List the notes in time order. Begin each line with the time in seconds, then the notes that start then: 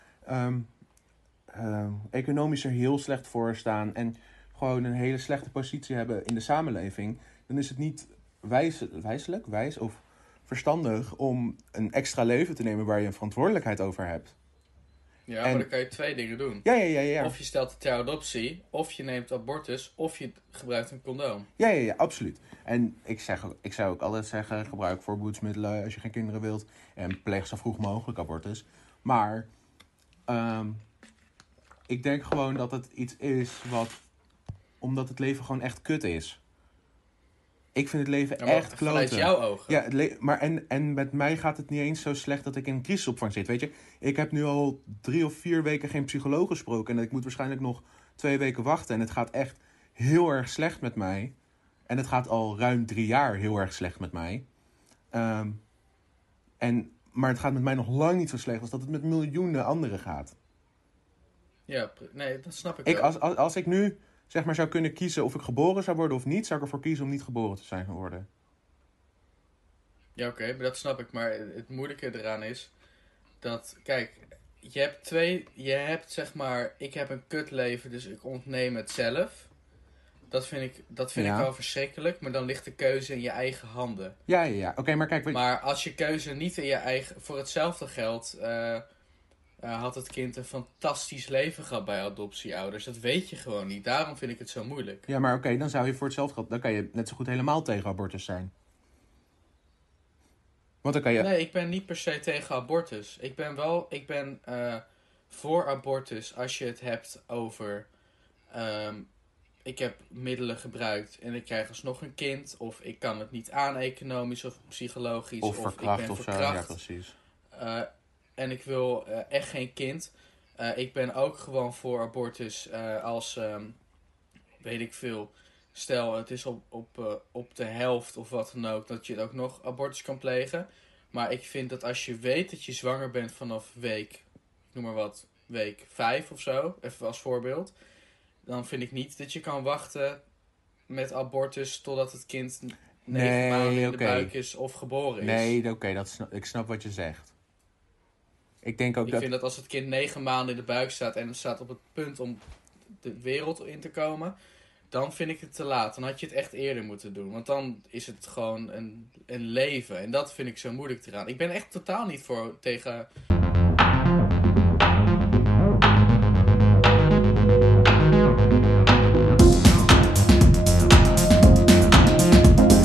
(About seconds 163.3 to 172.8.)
Already playing: F1 G#3 D#5
163.30 G#3 C4 D#4 F4 G4
163.42 F2
163.55 F2
163.68 D#2
163.79 F2 G#3 C4 D#4 F4, clap
163.93 C3
164.05 F3
164.19 F2
164.31 F2
164.44 F2 G#3 C4 D#4 F4
164.56 F2 G#3 C4 D#4 G4
164.69 D#2
164.81 F2, clap
164.95 G#2
165.07 F3
165.20 F2
165.33 G#1 G#2 B3 D#4 F#4 G#4 B4
165.46 G#2
165.58 G#3
165.71 F#2
165.83 G#2 B3 D#4 F#4 G#4, clap
165.97 G#2
166.09 A#2
166.22 G#2
166.34 F#2
166.48 G#2
166.60 G#2
166.73 F#2
166.85 G#2, clap
166.98 D#3
167.11 G#3
167.24 G#2
167.36 G#2 B3 D#4 F#4 G#4
167.49 G#2
167.61 G#2
167.75 F#2
167.86 G#2 B3 D#4 F#4 G#4, clap
168.00 D#3
168.12 G#3
168.25 G#2
168.38 G#2
168.51 G#2 B3 D#4 F#4 G#4
168.63 G#2
168.76 F#2
168.88 G#2 B3 D#4 F#4 B4, clap
169.02 G#2
169.14 G#1 B3 D#4 F#4 B4
169.27 C#3
169.39 F1 F2 G#3 C4 D#4 F4 D#5, kick, closed hi-hat, crash, cabasa
169.52 F2, closed hi-hat
169.65 F3, kick, snare, open hi-hat, cabasa
169.78 F1 D#2, cabasa
169.90 F2 G#3 C4 D#4 F4, kick, clap, closed hi-hat, cabasa
170.03 F2, closed hi-hat
170.16 G2, open hi-hat, cabasa
170.29 C2 F2, snare, cabasa
170.41 D#2, kick, closed hi-hat, cabasa
170.54 F2, closed hi-hat
170.66 F1 F2, open hi-hat, cabasa
170.80 D#2, closed hi-hat, cabasa
170.91 F2, kick, clap, closed hi-hat, cabasa
171.05 F1 C3, closed hi-hat
171.17 F3, open hi-hat, cabasa
171.30 F2, snare, cabasa
171.43 F1 F2 G#3 C4 D#4 F4, kick, closed hi-hat, cabasa
171.56 F2, closed hi-hat
171.68 F2, snare, open hi-hat, cabasa
171.81 F1 D#2, cabasa
171.93 F2 G#3 C4 D#4 F4, kick, clap, closed hi-hat, cabasa
172.07 C3, snare, closed hi-hat
172.19 F3, open hi-hat, cabasa
172.32 C2 F2, snare, cabasa
172.44 F2, kick, closed hi-hat, cabasa
172.58 F2 G#3 C4 D#4 F4, closed hi-hat
172.70 F1 F2 G#3 C4 D#4 G4, open hi-hat, cabasa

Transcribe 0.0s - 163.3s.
ehm, eh, economisch er heel slecht voor staan en gewoon een hele slechte positie hebben in de samenleving, dan is het niet wijs, wijselijk, wijs of verstandig om een extra leven te nemen waar je een verantwoordelijkheid over hebt. Ja, En- maar dan kan je twee dingen doen. Ja, ja, ja, ja. Of je stelt het ter adoptie, of je neemt abortus, of je gebruikt een condoom. Ja, ja, ja, absoluut. En ik, zeg ook, ik zou ook altijd zeggen, gebruik voorboedsmiddelen als je geen kinderen wilt. En pleeg zo vroeg mogelijk abortus. Maar ehm, ik denk gewoon dat het iets is wat... Omdat het leven gewoon echt kut is. Ik vind het leven Ja, echt vanuit kloten. jouw ogen. Ja, le- maar en, en met mij gaat het niet eens zo slecht dat ik in een crisisopvang zit. Weet je, ik heb nu al drie of vier weken geen psycholoog gesproken. En ik moet waarschijnlijk nog twee weken wachten. En het gaat echt heel erg slecht met mij. En het gaat al ruim drie jaar heel erg slecht met mij. Ehm, en, maar het gaat met mij nog lang niet zo slecht als dat het met miljoenen anderen gaat. Ja, nee, dat snap ik, Ik, wel. als, als, als ik nu zeg maar zou kunnen kiezen of ik geboren zou worden of niet, zou ik ervoor kiezen om niet geboren te zijn geworden. Ja, oké, dat snap ik. Maar het moeilijke eraan is dat, kijk, je hebt twee, je hebt zeg maar, ik heb een kutleven, dus ik ontneem het zelf. Dat vind ik, dat vind Ja. ik wel verschrikkelijk, maar dan ligt de keuze in je eigen handen. Ja, ja, ja. Oké, maar kijk, Maar als je keuze niet in je eigen, voor hetzelfde geld, eh, eh, had het kind een fantastisch leven gehad bij adoptieouders. Dat weet je gewoon niet. Daarom vind ik het zo moeilijk. Ja, maar oké, dan zou je voor hetzelfde geld... Dan kan je net zo goed helemaal tegen abortus zijn. Want dan kan je... Nee, ik ben niet per se tegen abortus. Ik ben wel, ik ben eh, voor abortus als je het hebt over. ehm, ik heb middelen gebruikt en ik krijg alsnog een kind. Of ik kan het niet aan economisch of psychologisch. of ik verkracht ben of zo. verkracht. Ja, precies. Eh, en ik wil eh, echt geen kind. Eh, ik ben ook gewoon voor abortus eh, als, ehm, weet ik veel, stel het is op, op, op de helft of wat dan ook, dat je ook nog abortus kan plegen. Maar ik vind dat als je weet dat je zwanger bent vanaf week, ik noem maar wat, week 5 of zo, even als voorbeeld. Dan vind ik niet dat je kan wachten met abortus totdat het kind negen Nee, maanden in de buik is of geboren is. Nee, oké, dat ik snap wat je zegt. Ik denk ook Ik dat... vind dat als het kind negen maanden in de buik staat en het staat op het punt om de wereld in te komen, dan vind ik het te laat. Dan had je het echt eerder moeten doen. Want dan is het gewoon een, een leven. En dat vind ik zo moeilijk eraan. Ik ben echt totaal niet voor tegen,